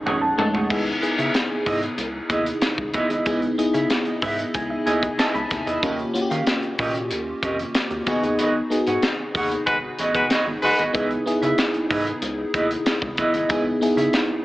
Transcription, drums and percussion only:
0.07 floor tom medium
0.39 floor tom medium
0.55 floor tom medium
0.70 kick loud
0.70 crash medium
0.87 closed hi-hat soft
1.03 closed hi-hat medium
1.19 closed hi-hat soft
1.34 snare loud
1.34 closed hi-hat medium
1.66 kick medium
1.66 open hi-hat medium
1.83 closed hi-hat soft
1.98 closed hi-hat medium
2.30 kick medium
2.30 closed hi-hat medium
2.46 closed hi-hat medium
2.62 snare loud
2.62 closed hi-hat loud
2.78 kick medium
2.94 kick medium
2.94 closed hi-hat medium
3.10 closed hi-hat soft
3.26 kick loud
3.26 closed hi-hat loud
3.42 closed hi-hat soft
3.59 closed hi-hat medium
3.74 closed hi-hat medium
3.90 snare loud
3.90 closed hi-hat medium
4.05 closed hi-hat soft
4.22 kick medium
4.22 open hi-hat medium
4.39 closed hi-hat soft
4.54 kick medium
4.54 closed hi-hat medium
4.87 closed hi-hat medium
5.03 kick medium
5.03 closed hi-hat medium
5.19 snare loud
5.19 closed hi-hat loud
5.35 closed hi-hat soft
5.51 kick medium
5.51 snare soft
5.51 closed hi-hat medium
5.67 closed hi-hat medium
5.83 kick loud
5.83 closed hi-hat medium
5.99 closed hi-hat soft
6.15 closed hi-hat medium
6.31 closed hi-hat soft
6.47 snare loud
6.47 closed hi-hat medium
6.63 closed hi-hat soft
6.79 kick medium
6.79 open hi-hat medium
6.95 closed hi-hat soft
7.11 closed hi-hat medium
7.43 kick medium
7.43 closed hi-hat medium
7.59 closed hi-hat medium
7.75 snare loud
7.75 closed hi-hat loud
7.91 closed hi-hat soft
8.07 kick loud
8.07 snare soft
8.07 closed hi-hat medium
8.23 closed hi-hat soft
8.39 closed hi-hat medium
8.71 closed hi-hat medium
8.87 closed hi-hat soft
9.02 snare loud
9.02 closed hi-hat medium
9.35 kick medium
9.35 open hi-hat medium
9.52 closed hi-hat soft
9.67 kick medium
9.67 closed hi-hat medium
9.99 closed hi-hat medium
10.15 kick medium
10.15 closed hi-hat medium
10.30 snare loud
10.30 closed hi-hat loud
10.62 open hi-hat medium
10.79 closed hi-hat soft
10.95 kick loud
10.95 closed hi-hat loud
11.11 closed hi-hat soft
11.27 closed hi-hat medium
11.43 closed hi-hat soft
11.58 snare loud
11.58 closed hi-hat medium
11.74 closed hi-hat soft
11.90 kick medium
11.90 open hi-hat medium
12.07 closed hi-hat soft
12.22 closed hi-hat medium
12.54 kick medium
12.54 closed hi-hat medium
12.71 closed hi-hat medium
12.86 snare loud
12.86 closed hi-hat medium
13.02 kick medium
13.17 kick medium
13.17 closed hi-hat medium
13.34 closed hi-hat soft
13.50 kick loud
13.50 closed hi-hat loud
13.82 closed hi-hat medium
13.98 closed hi-hat soft
14.13 snare loud
14.13 closed hi-hat medium

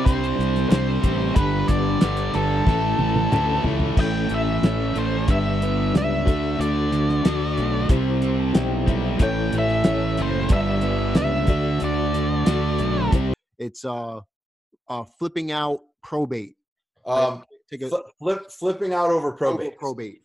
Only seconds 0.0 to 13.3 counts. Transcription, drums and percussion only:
0.06 kick loud
0.06 closed hi-hat medium
0.24 closed hi-hat soft
0.41 closed hi-hat medium
0.56 snare soft
0.56 closed hi-hat soft
0.72 snare loud
0.72 clap medium
0.72 closed hi-hat loud
1.03 kick medium
1.03 closed hi-hat medium
1.36 kick loud
1.36 closed hi-hat loud
1.68 kick medium
1.68 closed hi-hat medium
2.01 snare loud
2.01 clap loud
2.01 closed hi-hat loud
2.17 closed hi-hat medium
2.34 closed hi-hat medium
2.67 kick loud
2.67 snare medium
2.99 high tom medium
3.16 high tom medium
3.32 clap medium
3.32 mid tom medium
3.64 floor tom medium
3.80 floor tom medium
3.97 kick loud
3.97 crash loud
4.29 closed hi-hat medium
4.63 snare loud
4.63 closed hi-hat medium
4.96 closed hi-hat medium
5.28 kick loud
5.28 closed hi-hat medium
5.62 closed hi-hat medium
5.95 snare loud
5.95 closed hi-hat medium
6.27 kick loud
6.27 closed hi-hat medium
6.61 closed hi-hat medium
6.92 closed hi-hat medium
7.09 snare soft
7.25 snare loud
7.25 closed hi-hat loud
7.58 closed hi-hat medium
7.89 kick loud
7.89 closed hi-hat loud
8.22 closed hi-hat medium
8.55 snare loud
8.55 closed hi-hat loud
8.88 kick medium
8.88 closed hi-hat medium
9.19 kick loud
9.19 closed hi-hat loud
9.53 closed hi-hat medium
9.68 snare soft
9.84 snare loud
9.84 closed hi-hat medium
10.17 closed hi-hat medium
10.49 kick loud
10.49 closed hi-hat medium
10.81 closed hi-hat medium
11.15 snare loud
11.15 closed hi-hat medium
11.47 kick loud
11.47 closed hi-hat medium
11.80 closed hi-hat medium
12.14 closed hi-hat medium
12.46 snare loud
12.46 closed hi-hat medium
12.78 closed hi-hat medium
13.12 kick loud
13.12 closed hi-hat loud

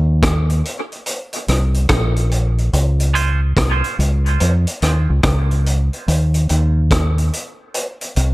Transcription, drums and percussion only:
0.23 kick loud
0.23 cross-stick loud
0.23 closed hi-hat loud
0.50 closed hi-hat soft
0.65 closed hi-hat medium
0.92 closed hi-hat soft
1.06 closed hi-hat medium
1.33 closed hi-hat medium
1.48 cross-stick medium
1.48 closed hi-hat medium
1.74 closed hi-hat soft
1.89 kick loud
1.89 cross-stick loud
1.89 closed hi-hat medium
2.16 closed hi-hat soft
2.31 closed hi-hat medium
2.58 closed hi-hat soft
2.73 closed hi-hat medium
3.00 closed hi-hat medium
3.15 closed hi-hat medium
3.57 kick loud
3.57 cross-stick loud
3.57 closed hi-hat medium
3.84 closed hi-hat soft
4.00 closed hi-hat medium
4.26 closed hi-hat soft
4.40 closed hi-hat medium
4.67 closed hi-hat medium
4.82 cross-stick medium
4.82 closed hi-hat medium
5.23 kick loud
5.23 cross-stick loud
5.23 closed hi-hat medium
5.51 closed hi-hat soft
5.66 closed hi-hat medium
5.93 closed hi-hat soft
6.08 closed hi-hat medium
6.34 closed hi-hat medium
6.49 closed hi-hat medium
6.91 kick loud
6.91 cross-stick loud
6.91 closed hi-hat medium
7.18 closed hi-hat soft
7.33 closed hi-hat medium
7.74 closed hi-hat medium
8.01 closed hi-hat medium
8.16 closed hi-hat medium

